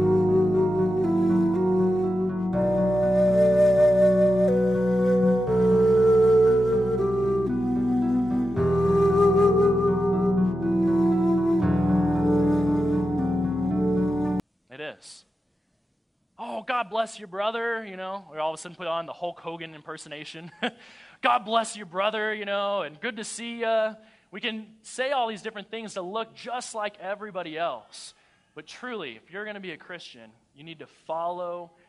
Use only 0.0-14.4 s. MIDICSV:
0, 0, Header, 1, 3, 480
1, 0, Start_track
1, 0, Tempo, 1015228
1, 725, Tempo, 985222
1, 1207, Time_signature, 3, 2, 24, 8
1, 3125, Tempo, 1022147
1, 3605, Tempo, 1060071
1, 4565, Tempo, 1010101
1, 5525, Tempo, 1039861
1, 6485, Tempo, 1109057
1, 6787, End_track
2, 0, Start_track
2, 0, Title_t, "Alto flute"
2, 0, Program_c, 0, 73
2, 0, Note_on_c, 0, 66, 106
2, 493, Note_on_c, 0, 64, 92
2, 500, Note_off_c, 0, 66, 0
2, 736, Note_on_c, 0, 66, 98
2, 743, Note_off_c, 0, 64, 0
2, 1085, Note_off_c, 0, 66, 0
2, 1213, Note_on_c, 0, 74, 121
2, 2162, Note_on_c, 0, 71, 108
2, 2169, Note_off_c, 0, 74, 0
2, 2636, Note_off_c, 0, 71, 0
2, 2645, Note_on_c, 0, 69, 121
2, 3355, Note_off_c, 0, 69, 0
2, 3369, Note_on_c, 0, 67, 95
2, 3600, Note_on_c, 0, 59, 99
2, 3607, Note_off_c, 0, 67, 0
2, 4088, Note_off_c, 0, 59, 0
2, 4091, Note_on_c, 0, 67, 120
2, 4899, Note_off_c, 0, 67, 0
2, 5043, Note_on_c, 0, 64, 95
2, 5516, Note_on_c, 0, 62, 116
2, 5524, Note_off_c, 0, 64, 0
2, 6246, Note_on_c, 0, 60, 89
2, 6253, Note_off_c, 0, 62, 0
2, 6482, Note_on_c, 0, 62, 98
2, 6488, Note_off_c, 0, 60, 0
2, 6787, Note_off_c, 0, 62, 0
2, 6787, End_track
3, 0, Start_track
3, 0, Title_t, "Harp"
3, 0, Program_c, 1, 46
3, 0, Note_on_c, 1, 32, 74
3, 0, Note_on_c, 1, 54, 57
3, 6, Note_on_c, 1, 58, 58
3, 134, Note_on_c, 1, 56, 46
3, 250, Note_off_c, 1, 58, 0
3, 256, Note_on_c, 1, 58, 58
3, 336, Note_off_c, 1, 56, 0
3, 366, Note_off_c, 1, 54, 0
3, 372, Note_on_c, 1, 54, 57
3, 490, Note_on_c, 1, 64, 54
3, 606, Note_off_c, 1, 54, 0
3, 612, Note_on_c, 1, 54, 57
3, 718, Note_off_c, 1, 58, 0
3, 724, Note_on_c, 1, 58, 61
3, 846, Note_off_c, 1, 54, 0
3, 852, Note_on_c, 1, 54, 54
3, 964, Note_off_c, 1, 64, 0
3, 969, Note_on_c, 1, 64, 61
3, 1088, Note_off_c, 1, 54, 0
3, 1094, Note_on_c, 1, 54, 56
3, 1209, Note_on_c, 1, 35, 72
3, 1226, Note_off_c, 1, 58, 0
3, 1228, Note_off_c, 1, 32, 0
3, 1228, Note_off_c, 1, 64, 0
3, 1325, Note_off_c, 1, 54, 0
3, 1331, Note_on_c, 1, 54, 58
3, 1452, Note_on_c, 1, 59, 61
3, 1572, Note_on_c, 1, 57, 45
3, 1688, Note_off_c, 1, 59, 0
3, 1693, Note_on_c, 1, 59, 59
3, 1772, Note_off_c, 1, 57, 0
3, 1808, Note_off_c, 1, 54, 0
3, 1814, Note_on_c, 1, 54, 56
3, 1934, Note_on_c, 1, 66, 53
3, 2045, Note_off_c, 1, 54, 0
3, 2051, Note_on_c, 1, 54, 55
3, 2165, Note_off_c, 1, 59, 0
3, 2171, Note_on_c, 1, 59, 60
3, 2284, Note_off_c, 1, 54, 0
3, 2290, Note_on_c, 1, 54, 58
3, 2401, Note_off_c, 1, 66, 0
3, 2406, Note_on_c, 1, 66, 61
3, 2516, Note_off_c, 1, 54, 0
3, 2522, Note_on_c, 1, 54, 55
3, 2637, Note_off_c, 1, 35, 0
3, 2642, Note_on_c, 1, 35, 70
3, 2658, Note_off_c, 1, 54, 0
3, 2659, Note_off_c, 1, 66, 0
3, 2761, Note_on_c, 1, 55, 60
3, 2877, Note_off_c, 1, 59, 0
3, 2883, Note_on_c, 1, 59, 62
3, 3005, Note_on_c, 1, 57, 52
3, 3120, Note_off_c, 1, 59, 0
3, 3126, Note_on_c, 1, 59, 60
3, 3211, Note_off_c, 1, 57, 0
3, 3242, Note_off_c, 1, 55, 0
3, 3248, Note_on_c, 1, 55, 57
3, 3368, Note_on_c, 1, 64, 58
3, 3482, Note_off_c, 1, 55, 0
3, 3488, Note_on_c, 1, 55, 53
3, 3604, Note_off_c, 1, 59, 0
3, 3610, Note_on_c, 1, 59, 60
3, 3723, Note_off_c, 1, 55, 0
3, 3729, Note_on_c, 1, 55, 56
3, 3844, Note_off_c, 1, 64, 0
3, 3849, Note_on_c, 1, 64, 59
3, 3972, Note_off_c, 1, 55, 0
3, 3977, Note_on_c, 1, 55, 59
3, 4093, Note_on_c, 1, 28, 67
3, 4097, Note_on_c, 1, 40, 77
3, 4116, Note_off_c, 1, 35, 0
3, 4220, Note_on_c, 1, 54, 57
3, 4331, Note_off_c, 1, 59, 0
3, 4336, Note_on_c, 1, 59, 65
3, 4456, Note_on_c, 1, 57, 50
3, 4566, Note_off_c, 1, 59, 0
3, 4572, Note_on_c, 1, 59, 60
3, 4653, Note_off_c, 1, 57, 0
3, 4688, Note_off_c, 1, 54, 0
3, 4694, Note_on_c, 1, 54, 61
3, 4809, Note_off_c, 1, 64, 0
3, 4814, Note_on_c, 1, 64, 56
3, 4925, Note_off_c, 1, 54, 0
3, 4931, Note_on_c, 1, 54, 56
3, 5044, Note_off_c, 1, 59, 0
3, 5049, Note_on_c, 1, 59, 56
3, 5163, Note_off_c, 1, 54, 0
3, 5169, Note_on_c, 1, 54, 58
3, 5281, Note_off_c, 1, 64, 0
3, 5286, Note_on_c, 1, 64, 67
3, 5401, Note_off_c, 1, 54, 0
3, 5407, Note_on_c, 1, 54, 55
3, 5515, Note_off_c, 1, 28, 0
3, 5519, Note_off_c, 1, 40, 0
3, 5521, Note_on_c, 1, 28, 69
3, 5525, Note_on_c, 1, 40, 76
3, 5545, Note_off_c, 1, 59, 0
3, 5546, Note_off_c, 1, 55, 0
3, 5642, Note_off_c, 1, 54, 0
3, 5647, Note_on_c, 1, 54, 57
3, 5769, Note_on_c, 1, 57, 66
3, 5885, Note_on_c, 1, 56, 49
3, 6000, Note_off_c, 1, 57, 0
3, 6006, Note_on_c, 1, 57, 60
3, 6089, Note_off_c, 1, 56, 0
3, 6120, Note_off_c, 1, 54, 0
3, 6126, Note_on_c, 1, 54, 58
3, 6247, Note_on_c, 1, 62, 56
3, 6359, Note_off_c, 1, 54, 0
3, 6364, Note_on_c, 1, 54, 53
3, 6481, Note_off_c, 1, 57, 0
3, 6487, Note_on_c, 1, 57, 60
3, 6594, Note_off_c, 1, 54, 0
3, 6599, Note_on_c, 1, 54, 55
3, 6716, Note_off_c, 1, 62, 0
3, 6721, Note_on_c, 1, 62, 63
3, 6787, Note_off_c, 1, 28, 0
3, 6787, Note_off_c, 1, 40, 0
3, 6787, Note_off_c, 1, 54, 0
3, 6787, Note_off_c, 1, 57, 0
3, 6787, Note_off_c, 1, 62, 0
3, 6787, Note_off_c, 1, 64, 0
3, 6787, End_track
0, 0, End_of_file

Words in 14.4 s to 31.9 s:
It is. Oh, God bless your brother, you know. We all of a sudden put on the Hulk Hogan impersonation. God bless your brother, you know, and good to see you. We can say all these different things to look just like everybody else. But truly, if you're going to be a Christian, you need to follow